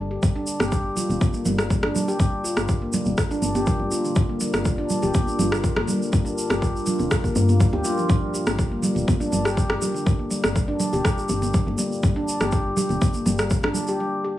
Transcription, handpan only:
0.11 0.22 G4 medium
0.22 0.30 G3 medium
0.36 0.46 D4 medium
0.60 0.71 G4 loud
0.72 0.79 G3 medium
0.96 1.08 F4 medium
1.09 1.21 D3 medium
1.34 1.45 A#3 medium
1.46 1.58 G3 medium
1.71 1.77 G3 medium
1.83 1.94 D4 medium
2.08 2.19 G4 loud
2.20 2.27 G3 medium
2.44 2.56 F4 medium
2.57 2.68 D3 medium
2.82 2.93 A#3 medium
2.94 3.05 G3 loud
3.31 3.41 D4 loud
3.55 3.66 G4 loud
3.67 3.74 G3 medium
3.92 4.03 F4 medium
4.04 4.16 D3 medium
4.29 4.40 A#3 medium
4.41 4.52 G3 loud
4.65 4.72 G3 medium
4.78 4.89 D4 loud
5.03 5.14 G4 loud
5.14 5.21 G3 medium
5.39 5.51 F4 medium
5.52 5.63 D3 medium
5.76 5.87 A#3 medium
5.88 6.00 G3 loud
6.12 6.20 G3 medium
6.25 6.36 D4 loud
6.50 6.61 G4 medium
6.61 6.69 G3 medium
6.86 6.98 F4 medium
6.99 7.10 D3 medium
7.24 7.34 A#3 medium
7.36 7.48 A#3 loud
7.60 7.72 G3 medium
7.73 7.84 G4 medium
7.85 7.97 F4 loud
7.98 8.08 F3 medium
8.09 8.16 G3 medium
8.34 8.41 G4 medium
8.47 8.58 D3 medium
8.72 8.83 A#3 medium
8.83 8.95 G3 loud
9.07 9.15 G3 medium
9.20 9.31 D4 loud
9.45 9.56 G4 loud
9.57 9.64 G3 medium
9.81 9.89 G4 medium
9.94 10.06 D3 medium
10.19 10.30 A#3 medium
10.31 10.42 G3 medium
10.55 10.63 G3 medium
10.68 10.79 D4 loud
10.93 11.04 G4 loud
11.04 11.12 G3 medium
11.29 11.36 G4 medium
11.42 11.53 D3 medium
11.67 11.78 A#3 medium
11.78 11.90 G3 loud
12.03 12.10 G3 medium
12.16 12.27 D4 loud
12.41 12.52 G4 loud
12.53 12.60 G3 medium
12.77 12.84 G4 medium
12.90 13.01 D3 medium
13.14 13.25 A#3 medium
13.26 13.38 G3 loud
13.51 13.58 G3 medium
13.64 13.74 D4 loud
13.88 13.99 G4 loud
14.00 14.07 G3 medium
14.24 14.31 G4 medium

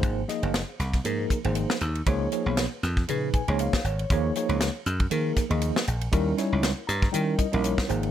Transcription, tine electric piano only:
0.00 0.20 F3 medium
0.00 0.21 A#3 medium
0.00 0.21 D#4 medium
0.00 0.21 G#4 medium
0.00 0.21 C5 medium
0.28 0.60 F3 medium
0.28 0.61 A#3 medium
0.28 0.61 D#4 medium
0.28 0.61 G#4 medium
0.28 0.61 D#5 medium
0.68 0.74 G#4 soft
0.68 0.74 C5 soft
0.80 0.87 G#4 soft
0.80 0.87 A#4 soft
1.04 1.37 F3 medium
1.04 1.37 A#3 medium
1.04 1.37 D#4 medium
1.04 1.37 G#4 medium
1.04 1.37 A#4 medium
1.44 1.75 F3 medium
1.44 1.75 A#3 medium
1.44 1.76 D#4 medium
1.44 1.76 G#4 medium
1.44 1.76 C5 medium
1.83 1.89 C5 soft
2.07 2.28 F3 medium
2.07 2.28 A#3 medium
2.07 2.28 D#4 medium
2.07 2.29 G#4 medium
2.07 2.29 C#5 loud
2.31 2.64 F3 medium
2.31 2.64 A#3 medium
2.31 2.64 D#4 medium
2.31 2.64 G#4 medium
2.31 2.64 C#5 medium
2.72 2.77 G#4 soft
2.72 2.78 B4 soft
2.83 2.90 G#4 soft
2.83 2.91 A#4 soft
3.08 3.40 A#2 medium
3.08 3.40 F3 medium
3.08 3.41 D#4 medium
3.08 3.41 G#4 medium
3.08 3.41 B4 medium
3.35 3.58 G#5 medium
3.48 3.79 F3 medium
3.48 3.79 A#3 medium
3.48 3.79 D#4 medium
3.48 3.79 G#4 medium
3.48 3.79 C#5 medium
3.60 3.83 F5 medium
3.86 3.92 G#4 soft
3.86 3.93 B4 soft
3.86 4.09 C#5 medium
4.11 4.32 F3 medium
4.11 4.32 A#3 medium
4.11 4.32 D#4 medium
4.11 4.33 G#4 medium
4.11 4.33 C#5 medium
4.35 4.67 F3 medium
4.35 4.68 A#3 medium
4.35 4.68 D#4 medium
4.35 4.68 G#4 medium
4.35 4.68 C#5 medium
4.76 4.81 C#5 soft
4.86 4.93 G#4 soft
4.86 4.93 D#5 soft
5.10 5.43 F3 medium
5.10 5.43 A#3 medium
5.10 5.43 D#4 medium
5.10 5.43 G#4 medium
5.10 5.44 A#4 medium
5.49 5.81 F3 medium
5.49 5.81 A#3 medium
5.49 5.81 D#4 medium
5.49 5.81 G#4 medium
5.49 5.81 D#5 medium
5.87 5.94 G#4 soft
5.87 5.94 D#5 soft
6.12 6.34 G3 medium
6.12 6.34 C#4 medium
6.12 6.34 D#4 medium
6.12 6.34 E4 medium
6.12 6.35 A#4 loud
6.37 6.69 G3 medium
6.37 6.70 C#4 medium
6.37 6.70 D#4 medium
6.37 6.70 E4 medium
6.37 6.70 C#5 medium
6.76 6.82 E4 soft
6.76 6.83 A#4 soft
6.87 6.95 E4 soft
6.87 6.96 C#5 soft
6.87 7.12 A#5 medium
7.12 7.45 G3 medium
7.12 7.45 C#4 medium
7.12 7.45 D#4 medium
7.12 7.46 E4 medium
7.12 7.46 A#4 medium
7.12 7.37 G5 medium
7.39 7.63 D#5 medium
7.52 7.83 G3 medium
7.52 7.83 C#4 medium
7.52 7.84 D#4 medium
7.52 7.84 E4 medium
7.52 7.84 A#4 medium
7.63 7.88 C#5 medium
7.88 8.11 F3 medium
7.88 8.11 A#3 medium
7.88 8.11 D#4 medium
7.88 8.11 G#4 medium
7.88 7.91 C5 medium

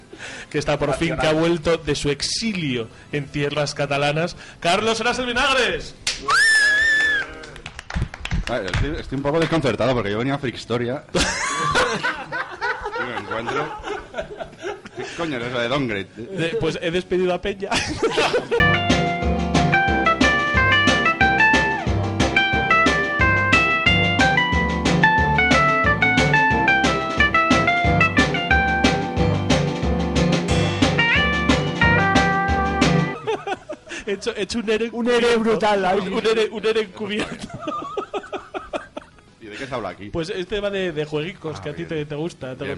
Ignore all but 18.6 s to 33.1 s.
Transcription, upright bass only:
18.60 18.91 G1 loud
19.06 muted upright bass stroke medium
19.22 19.57 D2 medium
19.72 muted upright bass stroke medium
19.88 20.23 C2 loud
20.38 muted upright bass stroke medium
20.54 20.89 G1 medium
21.04 muted upright bass stroke medium
21.21 21.55 C2 medium
21.70 muted upright bass stroke medium
21.87 22.21 G1 medium
22.53 22.88 C2 medium
23.03 muted upright bass stroke medium
23.19 23.54 G1 medium
23.69 muted upright bass stroke medium
23.86 24.21 G1 medium
24.36 muted upright bass stroke medium
24.53 24.87 D2 medium
25.01 muted upright bass stroke medium
25.18 25.53 D2 medium
25.68 muted upright bass stroke medium
25.84 26.19 A1 medium
26.50 26.85 C2 loud
27.00 muted upright bass stroke medium
27.17 27.31 A#1 medium
27.33 muted upright bass stroke medium
27.50 27.64 A1 loud
27.67 muted upright bass stroke medium
27.84 28.19 G1 loud
28.33 muted upright bass stroke medium
28.50 28.85 D2 medium
29.17 29.52 G1 medium
29.65 muted upright bass stroke medium
29.82 30.17 D2 medium
30.32 muted upright bass stroke medium
30.48 30.83 G1 medium
30.99 muted upright bass stroke medium
31.16 31.50 D2 medium
31.65 muted upright bass stroke medium
31.82 32.17 G1 loud
32.31 muted upright bass stroke medium
32.49 32.83 D2 medium
32.98 muted upright bass stroke medium

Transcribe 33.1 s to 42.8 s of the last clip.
he, hecho, he hecho un ere Un ere brutal. Un ere, un ere encubierto. ¿Y de qué se habla aquí? Pues este va de, de jueguicos Ah, que a ti te, te gusta, tengo Bien,